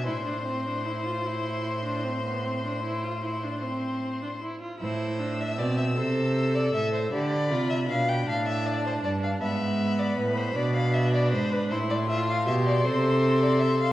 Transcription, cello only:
X:1
M:12/8
L:1/8
Q:3/8=52
K:Am
V:1 name="Cello" clef=bass
A,,8- A,,3 z | A,,2 B,, C,2 A,, D, C, B,, A,,2 G,, | ^G,,2 A,, B,,2 G,, A,,2 B,, C,3 |]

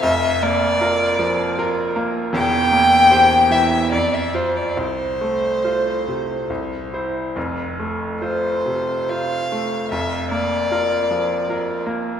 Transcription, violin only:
X:1
M:3/4
L:1/16
Q:1/4=74
K:F
V:1 name="Violin"
e2 d8 z2 | g6 e2 d e c d | c8- c2 z2 | z4 c4 f4 |
e2 d8 z2 |]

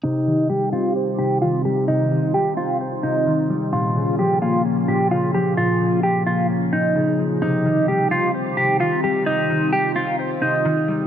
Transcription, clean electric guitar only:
X:1
M:4/4
L:1/8
Q:1/4=130
K:Cphr
V:1 name="Clean electric guitar"
E2 G F z G F G | E2 G F z E3 | F2 G F z G F G | F2 G F z E3 |
E2 G F z G F G | E2 G F z E3 |]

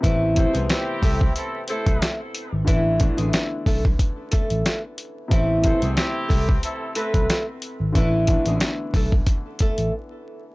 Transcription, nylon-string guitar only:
X:1
M:4/4
L:1/16
Q:"Swing 16ths" 1/4=91
K:Am
V:1 name="Nylon-string guitar"
[E,E]3 [^G,^G] z2 [A,A] z3 [A,A]3 z3 | [E,E]3 [^G,^G] z2 [A,A] z3 [A,A]3 z3 | [E,E]3 [^G,^G] z2 [A,A] z3 [A,A]3 z3 | [E,E]3 [^G,^G] z2 [A,A] z3 [A,A]2 z4 |]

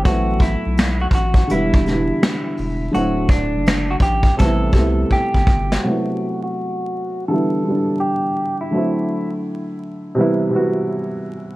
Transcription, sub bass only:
X:1
M:4/4
L:1/16
Q:"Swing 16ths" 1/4=83
K:Ador
V:1 name="Sub bass" clef=bass
A,,,3 B,,,3 A,,,2 E,,,4 z2 E,,,2 | D,,,3 F,,,3 A,,,2 A,,,2 C,,2 z G,,, G,,,2 | z16 | z16 |]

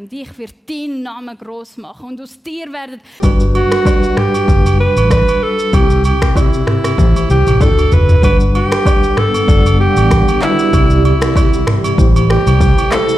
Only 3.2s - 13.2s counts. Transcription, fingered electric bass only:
X:1
M:4/4
L:1/16
Q:"Swing 16ths" 1/4=96
K:G
V:1 name="Fingered electric bass" clef=bass
G,,,3 z4 z F,,,3 A,,,2 z3 | C,,3 z4 z A,,, z C,, A,,, D,,2 F,,,2 | G,,,3 z4 z F,,,3 A,,,2 z3 | C,,3 z4 z A,,,3 C,,2 z3 |]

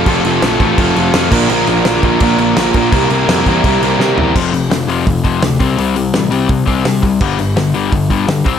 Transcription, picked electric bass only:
X:1
M:4/4
L:1/8
Q:1/4=168
K:Cmix
V:1 name="Picked electric bass" clef=bass
F,,, F,,, B,,, A,,, F,,, F,,, F,, B,,, | B,,, B,,, B,,, B,,, B,,, B,,, B,,, B,, | C,, C,, F,, E,, C,, C,, C, E,, | [K:Flyd] F,,,2 F,,,2 F,,,2 D,, C,, |
C,,2 A,,, C,, C,, C,, C, C,, | G,,,2 G,,,2 G,,,2 G,, C,, |]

